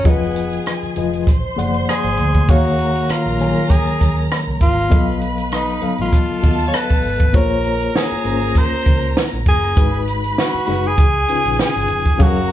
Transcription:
0.04 F1 F3 B3 F4 G#4 B4 D#5 G#5, kick, closed hi-hat
0.36 closed hi-hat
0.53 closed hi-hat
0.66 cross-stick, closed hi-hat
0.83 muted fingered electric bass stroke, closed hi-hat
0.96 F1 F3 F4 G#4 B4 D#5, closed hi-hat
1.13 closed hi-hat
1.27 A#1 C5 C6, kick, closed hi-hat
1.43 muted fingered electric bass stroke
1.56 F#1 F3 A#3 G#4 D5 F#5, closed hi-hat
1.74 closed hi-hat
1.89 G#4, cross-stick, closed hi-hat
2.04 G#1, closed hi-hat
2.17 D2, closed hi-hat
2.35 kick, closed hi-hat
2.48 D#2 D#3 A#3 F#4 G#4 A#4 C#5 F5 A#5, kick, closed hi-hat
2.65 closed hi-hat
2.79 closed hi-hat
2.96 closed hi-hat
3.09 F4, muted fingered electric bass stroke, cross-stick, closed hi-hat
3.26 A#1
3.39 D#3 F#3 A#3 G#4 C#5 G#5, cross-stick, closed hi-hat
3.56 closed hi-hat
3.70 G#4, kick, closed hi-hat
3.87 muted fingered electric bass stroke, closed hi-hat
4.01 D#2, kick, closed hi-hat
4.17 closed hi-hat
4.32 cross-stick, closed hi-hat
4.47 C2
4.60 G#1 F4, kick, closed hi-hat
4.78 closed hi-hat
4.90 B1 F#3 B3 A4 B4 D#5 F5 B5, kick, closed hi-hat
5.21 closed hi-hat
5.38 closed hi-hat
5.52 D#4, cross-stick, closed hi-hat
5.68 closed hi-hat
5.81 F#3 B3 A4 D#5 F5, muted fingered electric bass stroke, closed hi-hat
5.98 A1 F4, closed hi-hat
6.13 A4 A5, kick, closed hi-hat
6.30 muted fingered electric bass stroke
6.42 D#2 B3 F#4 A4 D#5 F5, kick, closed hi-hat
6.59 closed hi-hat
6.68 C#5
6.74 B4, cross-stick, closed hi-hat
6.89 B1, kick, closed hi-hat
7.02 G#1, open hi-hat
7.20 kick, closed hi-hat
7.33 A#1 A#3 F4 G#4 A#4 C5 C#5 A#5, kick, closed hi-hat
7.50 closed hi-hat
7.64 closed hi-hat
7.81 closed hi-hat
7.96 G#4, snare
8.11 muted fingered electric bass stroke, closed hi-hat
8.24 G#1 A#3 C#4 F4 G#4 C5, closed hi-hat
8.41 closed hi-hat
8.55 C5, kick, closed hi-hat
8.72 muted fingered electric bass stroke, closed hi-hat
8.86 C#2, kick, closed hi-hat
9.02 closed hi-hat
9.17 snare
9.32 A#1, closed hi-hat
9.46 F#1 G#4, kick, closed hi-hat
9.63 closed hi-hat
9.75 G#1 G#3 D#4 F#4 G#4 B4 B5, kick, closed hi-hat
9.94 closed hi-hat
10.07 closed hi-hat
10.24 closed hi-hat
10.38 F#4, snare
10.54 muted fingered electric bass stroke, closed hi-hat
10.67 F#1 G#3 D#4 F#4 G#4 B4, snare, closed hi-hat
10.83 G#4, closed hi-hat
10.98 C#2 G#4 G#5, kick, closed hi-hat
11.28 C#3 C#4 D#4 F4 B4, muted fingered electric bass stroke, closed hi-hat
11.44 A#1, closed hi-hat
11.59 G#4, snare
11.76 G#1
11.88 F1, closed hi-hat
12.05 kick, closed hi-hat
12.18 F#1 F#3 C#4 G#4 A4 A#4 F5 A#5, kick, closed hi-hat
12.22 F#4
12.27 A#4

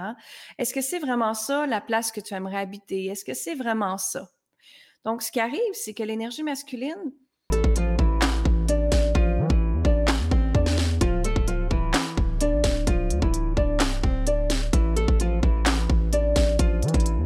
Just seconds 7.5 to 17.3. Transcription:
Already playing: A1
7.52 A3 A4, closed hi-hat
7.64 A1, kick
7.76 F3 F4, closed hi-hat
7.98 A1 E3 E4, kick
8.22 snare, clap, closed hi-hat
8.45 A1, kick
8.68 D4 D5, closed hi-hat
8.92 A1, kick, snare, closed hi-hat
9.15 A1 F3 F4, kick
9.38 E3
9.49 A1 E3 E4, kick
9.73 E2
9.85 A1 D4 D5, kick
10.08 snare, clap
10.20 E2
10.31 A1 C4 C5, kick
10.55 E2 D4 D5, kick
10.66 snare
10.78 snare
11.01 D1 F3 F4, kick, closed hi-hat
11.24 A3 A4, closed hi-hat
11.36 D1, kick
11.48 F3 F4, closed hi-hat
11.70 D1 E3 E4, kick
11.94 snare, clap, closed hi-hat
12.17 D1, kick
12.41 D4 D5, closed hi-hat
12.52 A1
12.64 D1, kick, snare, closed hi-hat
12.87 D1 F3 F4, kick, closed hi-hat
13.10 D2, closed hi-hat
13.22 D1 E3 E4, kick
13.34 closed hi-hat
13.57 D1 D4 D5, kick
13.80 C1, snare, clap, closed hi-hat
14.03 D1 C4 C5, kick
14.27 D4 D5, closed hi-hat
14.50 snare, closed hi-hat
14.73 A1 E3 E4, kick, closed hi-hat
14.96 A3 A4, closed hi-hat
15.08 A1, kick
15.20 F3 F4, closed hi-hat
15.43 A1 E3 E4, kick
15.66 snare, clap, closed hi-hat
15.90 A1, kick
16.13 D4 D5, closed hi-hat
16.36 A1, kick, snare, closed hi-hat
16.59 A1 F3 F4, kick, closed hi-hat
16.83 E3, closed hi-hat
16.88 closed hi-hat
16.94 A1 E3 E4, kick, closed hi-hat
17.00 closed hi-hat
17.06 closed hi-hat
17.17 E2

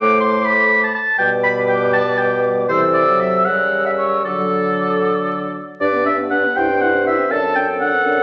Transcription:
Already playing: A2 A3 C5 D6
0.20 C6
0.45 B5
0.84 A5
0.95 A5
1.18 B2 G3 B4 G5 D6
1.44 B5
1.68 G5
1.93 A5
2.18 G5
2.69 C3 E3 A4 C5 E6
2.94 D5
3.07 F#3
3.20 E5
3.45 C#3 G3 A#4 F#5 E6
3.86 E5
3.98 C#5
4.24 D3 F#3 A4 D6
5.80 G2 D4 B4 D5
5.94 B3
6.05 D4 E5
6.19 B3
6.31 D4 F#5
6.44 B3
6.54 G2 E4 C5 G5
6.69 C4
6.81 E4 F#5
6.94 C4
7.05 E4 E5
7.19 C4
7.31 F#2 D4 A4 A5
7.44 C4
7.55 D4 G5
7.69 C4
7.79 D4 F#5
7.94 C4
8.05 F#2 D4
8.18 C4

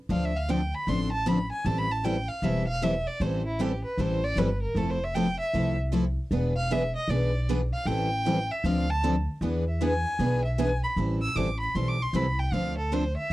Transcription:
0.09 D2 D3 F3 C4 D4 A4 F5
0.25 E5
0.37 F5
0.49 D3 F3 C4 D4 A4 G5
0.74 B5
0.87 A1 D3 F3 C4 D4 A4 C6
1.12 A5
1.26 D3 F3 C4 D4 A4 B5
1.52 G#5
1.65 A1 E3 G3 C4 E4 A4 A5
1.78 B5
1.91 A5
2.04 E3 G3 C4 E4 A4 G5
2.28 F5
2.42 E1 E3 G3 C4 E4 A4 E5
2.67 F5
2.82 E3 G3 C4 E4 A4 E5
3.07 D5
3.20 A1 E3 G3 C4 E4 A4 C5
3.46 E4
3.60 E3 G3 C4 E4 G4 A4
3.84 B4
3.98 A1 E3 G3 C4 E4 A4 C5
4.24 D5
4.36 G1 E3 G3 C4 E4 A4 B4
4.62 A#4
4.75 F1 F3 A3 C4 E4 A4
4.90 C5
5.03 E5
5.15 F3 A3 C4 E4 A4 G5
5.40 E5
5.54 C2 F3 A3 C4 E4 A4
5.92 F3 A3 C4 E4 A4
6.31 E1 E3 B3 D4 G#4 B4
6.56 F5
6.71 E3 B3 D4 G#4 B4 E5
6.96 D#5
7.08 B1 E3 B3 D4 G#4 B4 D5
7.49 E3 B3 D4 G#4 B4
7.73 F5
7.85 A1 E3 G3 C4 E4 A4 G5
8.25 E3 G3 C4 E4 A4
8.51 E5
8.64 D2 D3 F3 C4 D4 A4 F5
8.90 A5
9.03 D3 F3 C4 D4 A4
9.41 E2 E3 B3 D4 G#4 B4
9.68 E5
9.81 E3 B3 D4 G#4 B4 G#5
10.19 B1 E3 B3 D4 G#4 B4
10.45 E5
10.58 E3 B3 D4 G#4 B4 G#5
10.84 B5
10.96 A1 E3 G3 C4 E4 A4
11.22 E6
11.36 A1 E3 G3 C4 E4 A4 D6
11.60 B5
11.75 B1 E3 G3 C4 E4 A4 C6
11.88 D6
12.02 C6
12.13 C2 E3 G3 C4 E4 A4 B5
12.39 G5
12.52 D2 D3 F3 C4 D4 A4 F5
12.78 A4
12.92 D3 F3 C4 D4 A4 C5
13.17 E5

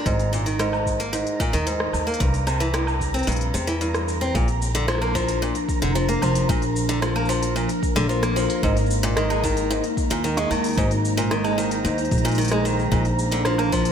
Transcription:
Already playing: A#5
0.06 G#1 G#2, kick, open hi-hat, shaker
0.19 open hi-hat, shaker
0.33 A#2, shaker
0.46 D#3, open hi-hat, shaker
0.59 G#2, cross-stick, open hi-hat, shaker
0.73 low woodblock, shaker
0.86 kick, shaker
1.00 A#3, open hi-hat, shaker
1.13 G#2, open hi-hat, shaker
1.27 open hi-hat
1.40 A#2, kick, shaker
1.53 D#2 D#3, open hi-hat, shaker
1.67 G#2, open hi-hat, shaker
1.80 cross-stick
1.93 D#2, low woodblock, shaker
2.07 A#3, shaker
2.14 open hi-hat
2.20 C2 G2, kick, open hi-hat, shaker
2.34 open hi-hat, shaker
2.47 C3, low woodblock, shaker
2.60 E3, open hi-hat, shaker
2.74 G2, cross-stick, open hi-hat, shaker
2.87 low woodblock, shaker
3.01 kick, shaker
3.14 C4, open hi-hat, shaker
3.19 open hi-hat
3.23 open hi-hat
3.27 A#1 G2, open hi-hat, shaker
3.32 open hi-hat
3.36 open hi-hat
3.41 open hi-hat
3.54 E2 C3, shaker
3.67 E3, open hi-hat, shaker
3.81 G2, open hi-hat, shaker
3.94 cross-stick, open hi-hat, shaker
4.08 shaker
4.21 C4, shaker
4.34 A#1 A#2 F3 A#3 D4 A#4 A#5, kick, shaker
4.48 open hi-hat, shaker
4.62 shaker
4.75 D3, open hi-hat, shaker
4.88 F3, cross-stick, shaker
4.92 cross-stick
4.95 cross-stick
4.98 A#3, cross-stick
5.02 cross-stick, low woodblock, shaker
5.05 cross-stick
5.08 cross-stick
5.12 F3, kick, cross-stick
5.16 shaker
5.28 open hi-hat, shaker
5.42 A#2, shaker
5.55 open hi-hat, shaker
5.69 kick, shaker
5.82 F1 D3, open hi-hat, shaker
5.95 F3, shaker
6.09 A#3, open hi-hat, shaker
6.22 F1 F3, low woodblock, shaker
6.35 open hi-hat, shaker
6.49 A#1 A#2, kick, shaker
6.62 open hi-hat, shaker
6.76 shaker
6.89 D3, open hi-hat, shaker
7.02 F3, cross-stick, shaker
7.16 A#3, low woodblock, shaker
7.25 F3, shaker
7.30 shaker
7.34 shaker
7.43 open hi-hat, shaker
7.56 A#2, shaker
7.69 open hi-hat, shaker
7.83 kick, shaker
7.96 A#1 D3, open hi-hat, shaker
8.09 F3, shaker
8.23 A#3, cross-stick, open hi-hat, shaker
8.36 F3, shaker
8.50 open hi-hat, shaker
8.63 G#1 G#2 G#3 D#4, kick, shaker
8.77 open hi-hat, shaker
8.86 shaker
8.91 shaker
9.03 A#2, open hi-hat, shaker
9.17 D#3, cross-stick, shaker
9.30 G#3, low woodblock, shaker
9.44 D#3, kick, shaker
9.57 open hi-hat, shaker
9.71 G#2, shaker
9.84 open hi-hat, shaker
9.97 kick, shaker
10.10 D#2 A#2, open hi-hat, shaker
10.24 D#3, shaker
10.37 G#3, cross-stick, open hi-hat, shaker
10.51 D#2 D#3, low woodblock, shaker
10.64 open hi-hat, shaker
10.66 open hi-hat
10.68 open hi-hat
10.71 open hi-hat
10.73 open hi-hat
10.75 G#1 G#2 C5, kick, open hi-hat, shaker
10.91 open hi-hat, shaker
11.05 shaker
11.17 A#2, open hi-hat, shaker
11.31 D#3, cross-stick, shaker
11.44 G#3, low woodblock, shaker
11.58 D#3, shaker
11.71 open hi-hat, shaker
11.84 D#2 G#2, shaker
11.98 open hi-hat, shaker
12.05 open hi-hat
12.11 A#1, kick, open hi-hat, shaker
12.18 open hi-hat
12.25 A#2, open hi-hat, shaker
12.28 open hi-hat
12.32 open hi-hat, shaker
12.35 D#3, open hi-hat
12.38 open hi-hat, shaker
12.41 open hi-hat
12.45 open hi-hat
12.48 G#3, cross-stick, open hi-hat
12.52 shaker
12.65 D#3, shaker
12.79 shaker
12.91 A#1 A#2 F3 A#3 D4 A#4, kick, shaker
13.05 open hi-hat, shaker
13.19 shaker
13.32 D3, open hi-hat, shaker
13.45 F3, cross-stick, shaker
13.58 A#3, low woodblock, shaker
13.72 F3, kick, shaker
13.85 open hi-hat, shaker

